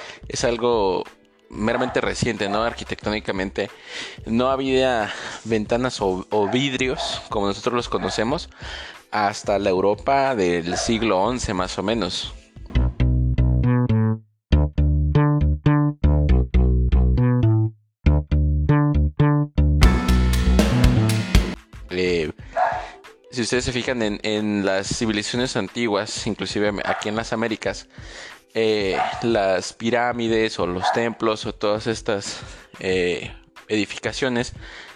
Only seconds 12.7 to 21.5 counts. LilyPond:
<<
  \new Staff \with { instrumentName = "Hollow-body jazz guitar" } { \time 7/8 \key a \mixolydian \tempo 4 = 119 r2. r8 | r2. r8 | r2. r8 | r2. r8 |
<fis b e' a'>2.~ <fis b e' a'>8 | }
  \new Staff \with { instrumentName = "Fretless electric bass" } { \clef bass \time 7/8 \key a \mixolydian b,,16 r16 b,,8. b,,8 b,8 a,8 r8. | d,16 r16 d,8. d8 d,16 r16 d8 r16 d,8 | b,,16 r16 b,,8. b,,8 b,8 a,8 r8. | d,16 r16 d,8. d8 d,16 r16 d8 r16 d,8 |
b,,16 r16 b,,8. b,,8 b,8 a,8 r8. | }
  \new DrumStaff \with { instrumentName = "Drums" } \drummode { \time 7/8 r4. r4 r4 | r4. r4 r4 | r4. r4 r4 | r4. r4 r4 |
<bd cymr>8 cymr8 cymr8 <cymr sn>8 <bd cymr>8 cymr8 <bd cymr sn>8 | }
>>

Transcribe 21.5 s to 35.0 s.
Eh, si ustedes se fijan en, en, las civilizaciones antiguas, inclusive aquí en las Américas, eh, las pirámides o los templos o todas estas eh, edificaciones